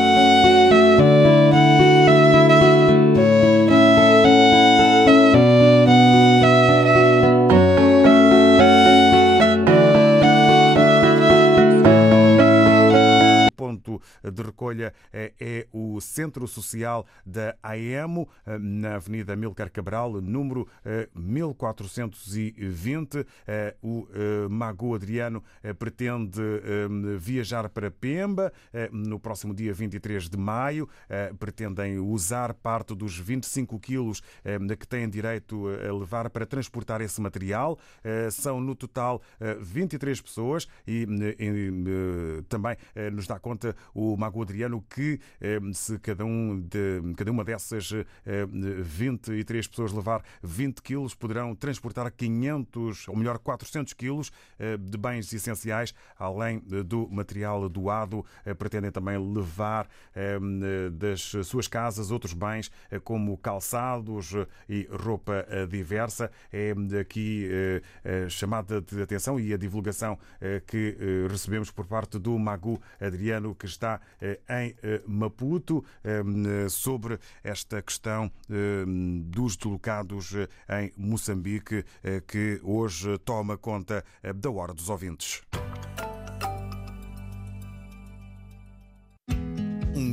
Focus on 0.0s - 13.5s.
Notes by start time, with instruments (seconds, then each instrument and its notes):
Already playing: steel-string acoustic guitar F#2 A3 C#4 F#4, violin F#5
0.17 steel-string acoustic guitar C#4
0.44 steel-string acoustic guitar F#4
0.71 steel-string acoustic guitar A3, violin E5
0.98 steel-string acoustic guitar D3, violin D5
1.25 steel-string acoustic guitar E4
1.53 steel-string acoustic guitar A3, violin F#5
1.79 steel-string acoustic guitar F#4
2.07 steel-string acoustic guitar A3, violin E5
2.34 steel-string acoustic guitar E4
2.49 violin E5
2.61 steel-string acoustic guitar F#4
2.88 steel-string acoustic guitar A3
3.15 steel-string acoustic guitar A2, violin C#5
3.43 steel-string acoustic guitar E4
3.70 steel-string acoustic guitar C#4, violin E5
3.97 steel-string acoustic guitar A4
4.24 steel-string acoustic guitar C#4, violin F#5
4.52 steel-string acoustic guitar E4
4.79 steel-string acoustic guitar A4
5.06 steel-string acoustic guitar C#4, violin E5
5.34 steel-string acoustic guitar B2, violin D5
5.61 steel-string acoustic guitar D4
5.87 steel-string acoustic guitar B3, violin F#5
6.14 steel-string acoustic guitar F#4
6.42 steel-string acoustic guitar B3, violin E5
6.69 steel-string acoustic guitar D4
6.85 violin E5
6.95 steel-string acoustic guitar F#4
7.23 steel-string acoustic guitar B3
7.50 steel-string acoustic guitar F#2, five-string banjo F#3 F#4, violin C#5
7.77 five-string banjo A3, steel-string acoustic guitar C#4
8.04 steel-string acoustic guitar A3, five-string banjo C#4, violin E5
8.31 five-string banjo A3, steel-string acoustic guitar F#4
8.59 steel-string acoustic guitar A3, five-string banjo C#4, violin F#5
8.85 steel-string acoustic guitar C#4, five-string banjo F#4
9.12 five-string banjo A3, steel-string acoustic guitar F#4
9.40 steel-string acoustic guitar A3, five-string banjo F#4, violin E5
9.67 steel-string acoustic guitar D3, five-string banjo E3 F#4, violin D5
9.95 five-string banjo A3, steel-string acoustic guitar E4
10.21 steel-string acoustic guitar A3, five-string banjo D4, violin F#5
10.48 five-string banjo A3, steel-string acoustic guitar F#4
10.76 steel-string acoustic guitar A3, five-string banjo D4, violin E5
11.03 steel-string acoustic guitar E4, five-string banjo F#4
11.20 violin E5
11.30 five-string banjo A3, steel-string acoustic guitar F#4
11.57 steel-string acoustic guitar A3, five-string banjo F#4
11.85 steel-string acoustic guitar A2, five-string banjo E3 E4, violin C#5
12.11 five-string banjo A3, steel-string acoustic guitar E4
12.38 five-string banjo C#4, steel-string acoustic guitar C#4, violin E5
12.66 five-string banjo A3, steel-string acoustic guitar A4
12.92 steel-string acoustic guitar C#4, five-string banjo C#4, violin F#5
13.20 steel-string acoustic guitar E4, five-string banjo E4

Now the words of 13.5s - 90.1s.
ponto de recolha é o Centro Social da AEMO, na Avenida Amilcar Cabral, número 1420. Eh, eh, o eh, Mago Adriano pretende viajar para Pemba no próximo dia 23 de maio. Pretendem usar parte dos 25 quilos que têm direito a levar para transportar esse material. São no total 23 pessoas e, também nos dá conta o Mago Adriano que se cada, um de, cada uma dessas 20 três pessoas levar 20 quilos, poderão transportar 500, ou melhor, 400 quilos eh, de bens essenciais, além eh, do material doado. Eh, pretendem também levar das suas casas outros bens, como calçados e roupa diversa. É aqui a chamada de atenção e a divulgação que recebemos por parte do Magu Adriano, que está em Maputo, sobre esta questão dos deslocados eh, em Moçambique, eh, que hoje toma conta eh, da Hora dos Ouvintes. Um